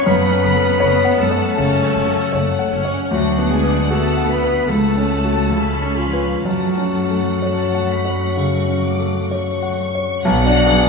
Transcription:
0.06 double bass section F#1, grand piano F#2, viola section A3, cello section B3, clarinet B4, violin section F#5 B5
0.31 grand piano C#4
0.44 double bass section F#1, viola section B3, violin section F#5
0.56 grand piano A4
0.80 double bass section F#1, grand piano C#5, violin section F#5
1.05 grand piano F#5
1.19 double bass section F#1, cello section A3, clarinet A4, violin section F#5 A5
1.31 grand piano C#5
1.58 double bass section F#1, grand piano C#3, viola section C#4, violin section F#5
1.82 grand piano C#4
1.97 double bass section F#1, violin section F#5
2.07 grand piano A4
2.33 double bass section F#1, viola section A3, grand piano C#5, violin section F#5
2.59 grand piano F#5
2.72 double bass section F#1, viola section C#4, violin section F#5
2.85 grand piano C#5
3.11 grand piano D2, double bass section D2, cello section F#3, viola section D4, clarinet F#4, violin section F#5
3.38 grand piano B3
3.51 cello section G#3, clarinet G#4, violin section G#5
3.63 grand piano B4
3.89 cello section A3, viola section B3, grand piano F#4, clarinet A4, violin section A5
4.17 grand piano F#5
4.29 cello section B3, clarinet B4, violin section B5
4.44 grand piano B4
4.68 grand piano C#2, double bass section C#2, cello section A3, viola section A3, clarinet A4, violin section F#5 A5
4.97 grand piano C#4
5.25 grand piano F#4 A4
5.50 grand piano C#2, viola section C#4, violin section B5
5.82 grand piano C#4
5.96 cello section F3, clarinet F4, violin section F5
6.13 grand piano F4 B4
6.44 double bass section F#2, grand piano F#2, cello section F#3, viola section A3, clarinet F#4, violin section F#5 A5
6.78 grand piano C#4
7.11 grand piano A4
7.42 grand piano C#5, violin section A5
7.74 grand piano F#5
7.89 violin section B5
8.05 grand piano C#5
8.36 grand piano C#3, violin section C#6
8.68 grand piano C#4
8.84 violin section D6
8.99 grand piano A4
9.30 grand piano C#5, violin section C#6
9.63 grand piano F#5
9.95 grand piano C#5
10.24 grand piano B1, double bass section B1, cello section F#3, violin section B3 D5 F#5
10.46 grand piano D4, violin section D4
10.66 grand piano B3, violin section G#4

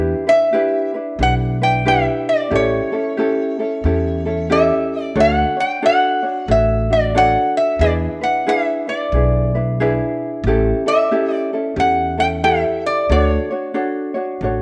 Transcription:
Already playing: upright bass E2, ukulele D4 E4 G4 B4
0.27 ukulele D4 E4 B4, resonator guitar played with a steel bar E5
0.53 ukulele D4 E4 G4 B4
0.94 ukulele D4 E4 B4
1.19 upright bass B1, ukulele D4 E4 G4 B4, resonator guitar played with a steel bar F#5
1.62 ukulele D4 E4 B4, resonator guitar played with a steel bar G5
1.85 ukulele D4 E4 G4 B4, resonator guitar played with a steel bar E5
2.29 resonator guitar played with a steel bar D5
2.50 upright bass A1, ukulele C#4 E4 G4 A4
2.56 resonator guitar played with a steel bar C#5
2.92 ukulele C#4 E4 A4
3.17 ukulele C#4 E4 G4 A4
3.59 ukulele C#4 E4 A4
3.84 upright bass E2, ukulele C#4 E4 G4 A4
4.25 ukulele C#4 E4 A4
4.50 ukulele C#4 E4 G4 A4, resonator guitar played with a steel bar E5
5.03 resonator guitar played with a steel bar D5
5.15 upright bass D2, ukulele D4 F#4 A4 C#5
5.20 resonator guitar played with a steel bar F#5
5.56 ukulele D4 C#5, resonator guitar played with a steel bar G5
5.82 ukulele D4 F#4 A4 C#5, resonator guitar played with a steel bar F#5
6.23 ukulele D4 F#4 C#5
6.48 upright bass A1, ukulele D4 F#4 A4 C#5, resonator guitar played with a steel bar E5
6.90 ukulele D4 F#4, resonator guitar played with a steel bar D5
7.15 ukulele D4 F#4 A4 C#5, resonator guitar played with a steel bar F#5
7.57 resonator guitar played with a steel bar E5
7.79 upright bass E2, ukulele D4 E4 G#4 B4, resonator guitar played with a steel bar D5
8.21 ukulele D4 E4 B4, resonator guitar played with a steel bar F#5
8.46 ukulele D4 E4 G#4 B4, resonator guitar played with a steel bar E5
8.88 ukulele D4 E4 B4, resonator guitar played with a steel bar D5
9.12 upright bass B1, ukulele D4 E4 G#4 B4
9.55 ukulele D4 E4 B4
9.80 ukulele D4 E4 G#4 B4
10.44 upright bass A1, ukulele C#4 G4
10.48 ukulele E4 A4
10.86 ukulele C#4 E4 A4, resonator guitar played with a steel bar E5
11.11 ukulele C#4 E4 G4 A4
11.34 resonator guitar played with a steel bar D5
11.53 ukulele C#4 E4 A4
11.76 upright bass E2, ukulele C#4 E4 G4 A4, resonator guitar played with a steel bar F#5
12.17 ukulele C#4 E4 A4, resonator guitar played with a steel bar G5
12.43 ukulele E4 G4 A4, resonator guitar played with a steel bar E5
12.86 resonator guitar played with a steel bar D5
13.10 upright bass D2, ukulele D4 F#4 A4 C#5, resonator guitar played with a steel bar D5
13.23 resonator guitar played with a steel bar C#5
13.51 ukulele D4 F#4 C#5
13.74 ukulele D4 F#4 A4 C#5
14.14 ukulele D4 F#4 C#5
14.41 upright bass A1, ukulele D4 F#4 A4 C#5

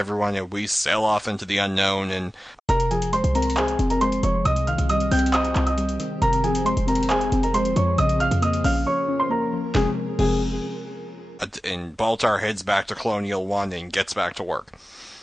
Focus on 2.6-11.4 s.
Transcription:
2.69 808-style bass F1, synth pluck C3, ambient pad F3 C4 G#4, grand piano A#4 A#5, closed hi-hat
2.80 closed hi-hat
2.91 synth pluck F3, grand piano G#4 G#5, closed hi-hat
3.02 closed hi-hat
3.13 synth pluck G#3, grand piano C5 C6, closed hi-hat
3.24 808-style bass C2, closed hi-hat
3.35 synth pluck C4, grand piano A#4 A#5, closed hi-hat
3.42 closed hi-hat
3.50 closed hi-hat
3.57 grand piano G#4 G#5, synth pluck C5, clap, closed hi-hat
3.68 closed hi-hat
3.79 808-style bass F1, synth pluck C4, closed hi-hat
3.90 grand piano A#4 A#5, closed hi-hat
4.01 synth pluck G#3, grand piano C5 C6, closed hi-hat
4.12 closed hi-hat
4.23 808-style bass F1, synth pluck F3, grand piano C#5 C#6, closed hi-hat
4.45 808-style bass C2, synth pluck C3, ambient pad D#3 C4 G4, grand piano D#5 D#6, closed hi-hat
4.56 closed hi-hat
4.67 synth pluck D#3, grand piano F5 F6, closed hi-hat
4.78 808-style bass C2, closed hi-hat
4.89 synth pluck G3, grand piano D#5 D#6, closed hi-hat
5.00 closed hi-hat
5.11 808-style bass C2, synth pluck C4, grand piano G5 G6, closed hi-hat, open hi-hat
5.19 closed hi-hat
5.26 closed hi-hat
5.33 synth pluck C5, grand piano D#5 D#6, clap, closed hi-hat
5.45 closed hi-hat
5.56 808-style bass C2, synth pluck C4, clap, closed hi-hat
5.67 grand piano D#5 D#6, closed hi-hat
5.78 synth pluck G3, closed hi-hat
5.89 closed hi-hat
6.00 synth pluck D#3, closed hi-hat
6.22 808-style bass F1, synth pluck C3, ambient pad F3 G#4, grand piano A#4 A#5, closed hi-hat
6.33 closed hi-hat
6.44 synth pluck F3, grand piano G#4 G#5, closed hi-hat
6.55 closed hi-hat
6.65 synth pluck G#3, grand piano C5 C6, closed hi-hat
6.77 808-style bass F1, closed hi-hat
6.87 synth pluck C4, grand piano A#4 A#5, closed hi-hat
6.95 closed hi-hat
7.03 closed hi-hat
7.10 grand piano G#4 G#5, synth pluck C5, clap, closed hi-hat
7.21 closed hi-hat
7.32 808-style bass F1, synth pluck C4, closed hi-hat
7.43 grand piano A#4 A#5, closed hi-hat
7.54 synth pluck G#3, grand piano C5 C6, closed hi-hat
7.65 closed hi-hat
7.76 808-style bass F2, synth pluck F3, grand piano C#5 C#6, closed hi-hat
7.98 808-style bass A#1, synth pluck C#3, ambient pad C#4 A#4, grand piano D#5 D#6, closed hi-hat
8.09 closed hi-hat
8.20 synth pluck F3, grand piano F5 F6, closed hi-hat
8.31 808-style bass F2, closed hi-hat
8.42 synth pluck A#3, grand piano D#5 D#6, closed hi-hat
8.53 closed hi-hat
8.64 808-style bass A#1, synth pluck C#4, grand piano F5 F6, open hi-hat
8.86 synth pluck C#5, grand piano C#5 C#6
9.08 synth pluck C#4
9.20 grand piano C5 C6
9.29 synth pluck A#3, grand piano A#4 A#5
9.53 synth pluck F3
9.75 808-style bass F1, synth pluck C3 F3 G#3 C4, grand piano G#4, snare
10.19 808-style bass F1, synth pluck C3 F3 G#3 C4, grand piano G#4, crash

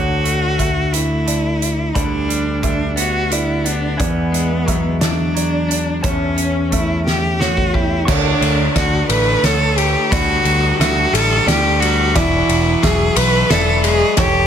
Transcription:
Already playing: picked electric bass D2, clean electric guitar D3, pedal steel guitar D4 A4 F#5 C#6, cello F#4, felt piano C#5
0.24 clean electric guitar A3, closed hi-hat
0.58 clean electric guitar D3, felt piano E5, kick, closed hi-hat
0.93 cello E4, closed hi-hat
1.26 clean electric guitar D3, felt piano D5, closed hi-hat
1.62 closed hi-hat
1.95 picked electric bass D2, clean electric guitar D3, pedal steel guitar G3 B5, cello D4, felt piano D5, kick, closed hi-hat
2.29 clean electric guitar G3, closed hi-hat
2.63 clean electric guitar D3, cello D4, felt piano E5, kick, closed hi-hat
2.96 clean electric guitar B3, cello F#4, closed hi-hat
3.31 clean electric guitar D3, cello E4, felt piano D5, closed hi-hat
3.64 clean electric guitar B3, cello D4, closed hi-hat
3.97 clean electric guitar E2, picked electric bass E2, cello B3, pedal steel guitar E4 F#5 G#5, felt piano D5, kick, closed hi-hat
4.32 clean electric guitar G#3, closed hi-hat
4.66 clean electric guitar F#3, felt piano E5, kick, closed hi-hat
5.01 clean electric guitar D4, cello D4, snare, closed hi-hat
5.35 clean electric guitar F#3, felt piano D5, closed hi-hat
5.69 clean electric guitar D4, closed hi-hat
6.02 clean electric guitar E2, picked electric bass E2, cello C#4, pedal steel guitar C#5 E5 A5, felt piano C#5, kick, closed hi-hat
6.37 clean electric guitar C#4, closed hi-hat
6.71 clean electric guitar A3, felt piano E5, kick, closed hi-hat
6.75 cello E4
7.07 cello G4, snare
7.39 clean electric guitar A3, cello F#4, felt piano C#5, snare
7.57 kick
7.74 cello E4, clean electric guitar G4, kick
8.05 picked electric bass D2, clean electric guitar D3, pedal steel guitar D4 A4 F#5 C#6, cello D4, felt piano C#5, kick, snare, crash
8.41 picked electric bass D2, ride
8.76 picked electric bass D2, clean electric guitar D3, cello F#4, felt piano D5, kick, snare, ride
9.09 picked electric bass A1, clean electric guitar A3, cello B4, ride
9.43 picked electric bass D2, cello A4, felt piano C#5, snare, ride
9.78 clean electric guitar A3, cello G4, ride
10.10 picked electric bass D2, clean electric guitar D3, pedal steel guitar G3 B5, cello F#4, felt piano D5, kick, snare, ride
10.45 picked electric bass D2, ride
10.79 picked electric bass D2, clean electric guitar D3, cello F#4, felt piano E5, snare, ride
11.13 picked electric bass A1, clean electric guitar G3, cello A4, ride
11.46 picked electric bass D2, cello G4, felt piano D5, snare, ride
11.80 clean electric guitar G3, cello F#4, ride
12.15 picked electric bass E1, clean electric guitar E2, cello E4, pedal steel guitar F#4 E5 G#5 D6, felt piano D5, kick, snare, ride
12.49 picked electric bass E1, ride
12.82 picked electric bass E1, clean electric guitar F#3, cello G#4, felt piano E5, kick, snare, ride
13.16 picked electric bass B1, cello B4, ride
13.50 picked electric bass E1, clean electric guitar E4, cello A4, felt piano D5, snare, ride
13.84 clean electric guitar G#3, cello G#4, ride
14.17 picked electric bass E1, clean electric guitar E3, cello G4, pedal steel guitar A4 A5 C#6, felt piano C#5, kick, snare, ride

